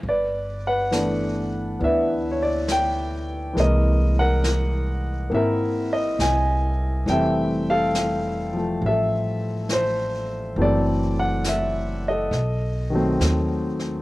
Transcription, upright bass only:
X:1
M:4/4
L:1/8
Q:"Swing" 1/4=68
K:G
V:1 name="Upright bass" clef=bass
G,,,4 D,,4 | C,,4 ^G,,,2 C,,2 | =F,,,4 A,,,4 | F,,,4 B,,,2 ^D,,2 |]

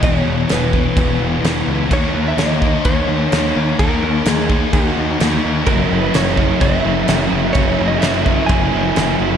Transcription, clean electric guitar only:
X:1
M:4/4
L:1/16
Q:1/4=128
K:D#phr
V:1 name="Clean electric guitar"
c4 B8 z4 | c3 e d4 c8 | A4 G4 F6 z2 | A3 B c4 e8 |
c3 d e4 g8 |]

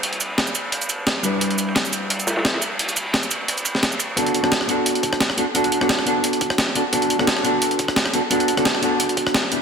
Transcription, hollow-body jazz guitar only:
X:1
M:4/4
L:1/16
Q:"Swing 16ths" 1/4=174
K:Bphr
V:1 name="Hollow-body jazz guitar"
[G,DEGB]12- [G,DEGB]2 [G,DEGB]2- | [G,DEGB]16- | [G,DEGB]12- [G,DEGB]2 z2 | [B,DFA]3 [B,DFA]3 [B,DFA]6- [B,DFA] z [B,DFA] z |
[B,DFA]3 [B,DFA]3 [B,DFA]6- [B,DFA] z [B,DFA] z | [B,DFA]3 [B,DFA]3 [B,DFA]6- [B,DFA] z [B,DFA] z | [B,DFA]3 [B,DFA]3 [B,DFA]6- [B,DFA] z [B,DEG] z |]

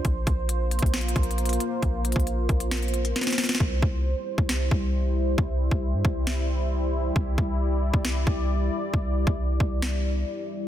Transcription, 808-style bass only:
X:1
M:4/4
L:1/16
Q:1/4=135
K:Cmix
V:1 name="808-style bass" clef=bass
B,,,2 B,,,4- B,,, B,,,3 B,,,4 z2 | B,,,3 B,,,3 B,,,6 z4 | C,,2 C,,3 z2 C,,3 C,,6 | C,,3 C,,2 G,, C,,8- C,,2 |
C,,2 C,,4- C,, C,,3 C,,4 z2 | C,,3 C,,3 C,,6 z4 |]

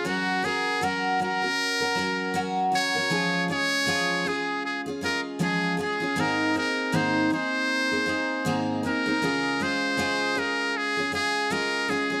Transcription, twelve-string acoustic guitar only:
X:1
M:4/4
L:1/16
Q:"Swing 16ths" 1/4=79
K:Db
V:1 name="Twelve-string acoustic guitar"
[G,DGB]2 [G,DGB]2 [G,DGB]2 [G,DGB] [DGB]2 [DGB] [G,DGB]2 [G,DGB]2 [G,DGB] [DGB] | [F,A,DFA]2 [A,DFA]2 [F,A,DFA]2 [A,DFA]3 [DFA] [A,DFA]2 [F,A,DFA]2 [A,DFA] [DFA] | [A,,E,B,CEA]2 [B,CEA]2 [A,,E,B,CEA]2 [B,CEA]3 [B,CEA] [B,CEA]2 [A,,E,B,CEA]2 [B,CEA] [B,CEA] | [D,A,DFA]2 [A,DFA]2 [D,A,DFA]2 [A,DFA]3 [DFA] [A,DFA]2 [D,A,DFA]2 [A,DFA] [DFA] |]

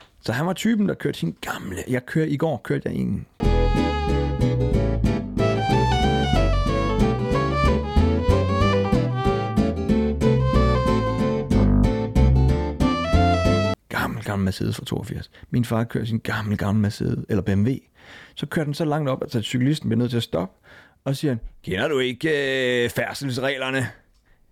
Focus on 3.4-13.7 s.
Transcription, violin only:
X:1
M:4/4
L:1/8
Q:"Swing" 1/4=186
K:Amix
V:1 name="Violin"
^G6 z2 | z4 e g a f | g f e d c A G B | c d B ^G A B =c ^c |
(3d B G E G2 z3 | z2 B =c d c3 | z8 | z2 d e =f e3 |]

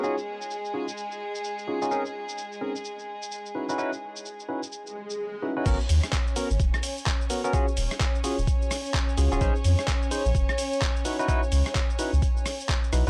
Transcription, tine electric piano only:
X:1
M:4/4
L:1/16
Q:"Swing 16ths" 1/4=128
K:G#m
V:1 name="Tine electric piano"
[CD^EFG] z4 z [CDEFG] z6 z [CDEFG] [CDEFG] | [^B,CDGA] z4 z [B,CDGA] z6 z [CDEF=B] [CDEFB] | [CDEFB] z4 z [CDEFB] z6 z [CDEFB] [CDEFB] | [B,CFA] z4 z [B,CFA] z6 z [B,CFA] [B,CFA] |
[C^EFG] z4 z [CEFG] z6 z [CEFG] [CEFG] | [CDG^B] z4 z [CDGB] z6 z [DEF=B] [DEFB] | [DEFB] z4 z [DEFB] z6 z [DEFB] z |]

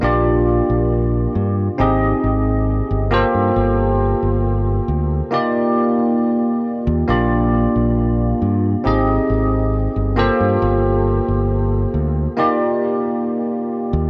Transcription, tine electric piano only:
X:1
M:4/4
L:1/8
Q:1/4=68
K:Gm
V:1 name="Tine electric piano"
[B,DFGd]4 [CEG_Ae]3 [B,FG=Ac]- | [B,FGAc]4 [B,EFGd]4 | [B,DFGd]4 [CEG_Ae]3 [B,FG=Ac]- | [B,FGAc]4 [B,EFGd]4 |]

